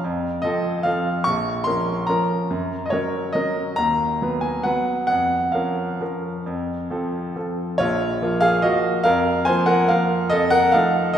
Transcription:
grand piano
0.04 F2
0.42 F3 C4 A4 D#5
0.83 F3 C4 A4 F5
1.24 A#1 C#6
1.64 F3 C#4 A#4 C6
2.07 F3 C#4 A#4 A#5
2.50 F#2
2.86 D#5
2.90 F#3 C#4 A#4 C#5
3.33 F#3 C#4 A#4 D#5
3.76 D#2 A#5
4.22 F#3 B3 B4
4.41 G#5
4.63 F#3 B3 B4 F#5
5.07 F2 F#5
5.52 F3 C#4 A#4 F5
6.01 F3 C#4 A#4
6.46 F2
6.90 F3 C4 A4
7.36 F3 C4 A4
7.78 A#1 F4 C#5
8.22 F3 A#3 F4
8.41 G#4 F5
8.62 F3 A#3 F4 F#4 D#5
9.04 F2 A#4 F5
9.45 F3 A#3 F4 C5 G#5
9.66 A#4 F#5
9.88 F3 A#3 F4 A#4 F5
10.30 F2 A4 D#5
10.50 A#4 F#5
10.72 F3 A3 D#4 A4 F5
11.13 D#5

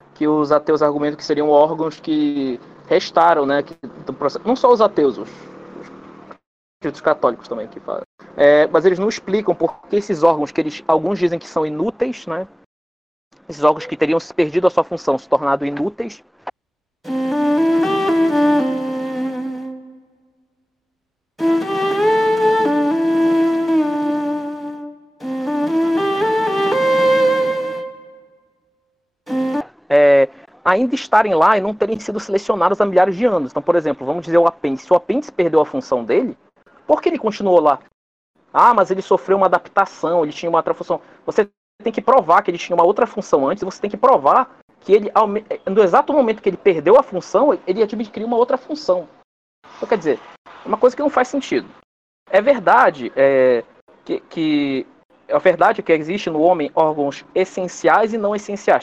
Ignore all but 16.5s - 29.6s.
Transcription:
horsehead fiddle
17.06 C4
17.32 D4
17.57 E4
17.83 G4
18.08 E4
18.33 D4
18.59 C4
21.40 E4
21.65 G4
21.91 A4
22.41 A4
22.65 D4
22.91 E4
23.67 D4
25.22 C4
25.47 D4
25.71 E4
25.97 G4
26.22 A4
26.47 G4
26.72 C5
29.28 C4
29.54 D4

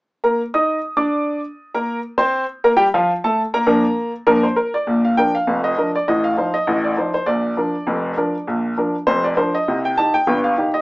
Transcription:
upright piano
0.24 A#3 A#4 A#5
0.54 D#4 D#5 D#6
0.97 D4 D5 D6
1.74 A#3 A#4 A#5
2.18 C4 C5 C6
2.64 A#3 A#4 A#5
2.77 G3 G4 G5
2.94 F3 F4 F5
3.24 A3 A4 A5
3.54 A#3 A#4 A#5
3.67 A#2 F3 D4 A#4
4.27 A#2 F3 D4 A#4
4.43 C5
4.56 A#4
4.74 D5
4.87 A#1 A#2
5.05 F5
5.17 F3 D4 A#4 G5
5.35 F5
5.47 F1 F2
5.64 D#5
5.78 F3 D4 A#4
5.95 D5
6.08 A1 A2 D#5
6.24 F5
6.37 F3 D#4 C5
6.54 D#5
6.67 A1 A2
6.84 D5
6.97 F3 D#4 C5
7.14 C5
7.26 A#1 A#2 D5
7.57 F3 D4 A#4
7.87 F1 F2
8.17 F3 D4 A#4
8.47 A#1 A#2
8.78 F3 D4 A#4
9.07 F1 F2 C5
9.24 D5
9.37 F3 D4 A#4 C5
9.55 D#5
9.68 C2 C3
9.85 G5
9.98 D#3 D#4 G4 A5
10.14 G5
10.27 G1 G2
10.44 F5
10.57 D#3 D#4 G4
10.74 D#5

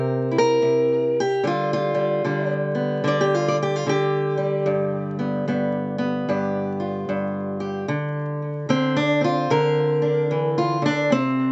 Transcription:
steel-string acoustic guitar
Already playing: C3 C4 A#4
0.31 E4
0.38 A#4
0.62 C3
1.20 G4
1.44 D3 G3 F4
1.73 F4
1.95 G3
2.24 D3 G3
2.75 B3
3.04 D3 D5
3.21 G4
3.35 F4
3.48 D5
3.63 G4
3.76 F4
3.87 D3 G4
4.37 G3
4.66 G2
5.19 B3
5.48 G2 B3
5.98 B3
6.29 G2 G4
6.80 F4
7.09 G2
7.60 G4
7.88 D3
8.69 D3 C4
8.97 D4
9.21 C4 F4
9.50 D3 A#4
10.02 D4
10.31 E3
10.58 F4
10.82 D3 D4
11.12 C3 C4

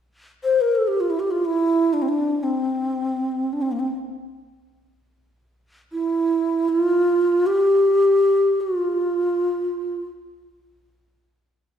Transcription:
ney
0.44 C5
0.61 A#4
0.75 A4
0.88 G4
1.00 F4
1.10 E4
1.19 G4
1.31 F4
1.45 E4
1.93 D4
2.02 C4
2.08 D4
2.43 C4
3.53 D4
3.62 C4
3.72 A#3
3.79 C4
5.92 E4
6.69 E4
6.82 F4
7.46 G4
8.61 F4

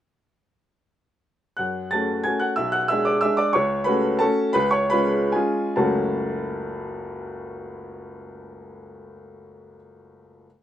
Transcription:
upright piano
1.57 F#2 F#5 F#6
1.91 A3 C#4 F#4 A5 A6
2.24 A3 C#4 F#4 G#5 G#6
2.40 F#5 F#6
2.56 B1 E5 E6
2.72 F#5 F#6
2.88 G#3 D4 G#4 E5 E6
3.05 D5 D6
3.21 G#3 D4 G#4 E5 E6
3.37 D5 D6
3.53 C#2 C#5 C#6
3.84 A3 C#4 F#4 B4 B5
4.19 A3 C#4 F#4 A4 A5
4.53 C#2 B4 B5
4.71 C#5 C#6
4.90 G#3 C#4 F4 B4 B5
5.32 G#3 C#4 F4 G#4 G#5
5.76 F#1 C#2 F#3 A3 C#4 F#4 A5

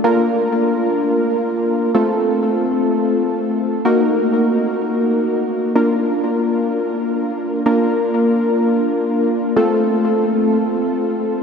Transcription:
synth keys
0.04 A#3 D4 F4 A#4
1.95 A3 C4 F4 A4
3.85 A#3 D#4 F#4 A#4
5.76 A#3 D4 F4 A#4
7.66 A#3 D4 F4 A#4
9.56 A3 C4 F4 A4

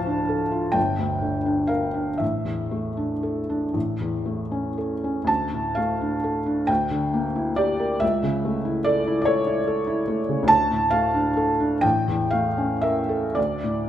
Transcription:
felt piano
Already playing: D2 A2 F3 F5 A5
0.07 D4
0.29 A4
0.51 F4
0.72 G1 G5
0.99 D2
1.22 D3
1.46 D4
1.67 A#4 F5
1.94 D4
2.18 A1 E5
2.45 E2
2.71 A3
2.97 D4
3.23 A4
3.50 D4
3.73 A1
4.00 E2
4.25 A3
4.51 C#4
4.78 A4
5.04 C#4
5.24 D2 A5
5.53 A2
5.75 A3 F5
6.01 D4
6.24 A4
6.46 D4
6.67 D2 G5
6.91 D3
7.13 A#3
7.35 E4
7.56 G4 D5
7.79 A#4
8.00 C#2 E5
8.23 C#3
8.45 A3
8.65 E4
8.84 A4 D5
9.07 E4
9.22 C#5 D5
9.27 A4
9.47 E4
9.67 A4
9.87 E4
10.08 A3
10.29 C#3
10.43 D2
10.48 A5
10.71 A2
10.90 A3 F5
11.14 D4
11.37 A4
11.60 D4
11.81 A1 G5
12.08 E2
12.31 A3 F5
12.58 C#4
12.82 A#4 E5
13.09 A4
13.35 D2 D5
13.64 A2

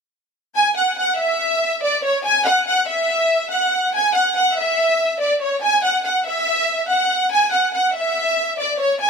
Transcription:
violin section
0.56 G#5
0.77 F#5
0.98 F#5
1.19 E5
1.83 D5
2.04 C#5
2.25 G#5
2.47 F#5
2.67 F#5
2.88 E5
3.51 F#5
3.95 G#5
4.15 F#5
4.36 F#5
4.58 E5
5.20 D5
5.42 C#5
5.63 G#5
5.84 F#5
6.04 F#5
6.26 E5
6.89 F#5
7.32 G#5
7.53 F#5
7.74 F#5
7.95 E5
8.59 D5
8.80 C#5
9.01 G#5

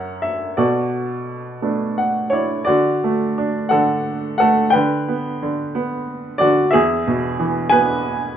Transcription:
upright piano
Already playing: F#2 A#4 C#5 F#5
0.22 E5
0.57 B2 F#4 A4 D5
1.62 A3 B3 D4
1.98 F#5
2.30 E4 C#5 D5
2.65 D3 F#4 D5
3.04 A3
3.38 D4
3.69 D3 A4 F#5
4.38 A3 A4 F#5
4.70 B4 G5
4.75 D3
5.08 B3
5.42 D3
5.75 B3
6.38 D3 F#4 D5
6.71 E2 G#4 E5
7.07 B2
7.40 E3
7.70 B3 B4 G#5

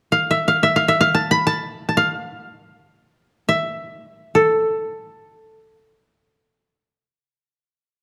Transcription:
koto
0.12 F5
0.31 E5
0.48 F5
0.63 E5
0.76 F5
0.88 E5
1.01 F5
1.15 A5
1.31 B5
1.47 A5
1.89 A5
1.97 F5
3.49 E5
4.35 A4

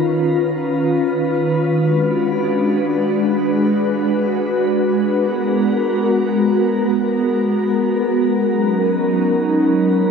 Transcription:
ambient pad
Already playing: D#3 C#4 F4 B4
1.72 G#3 D4 F#4
5.11 B3 A#4
8.49 F#3 C#4 D#4

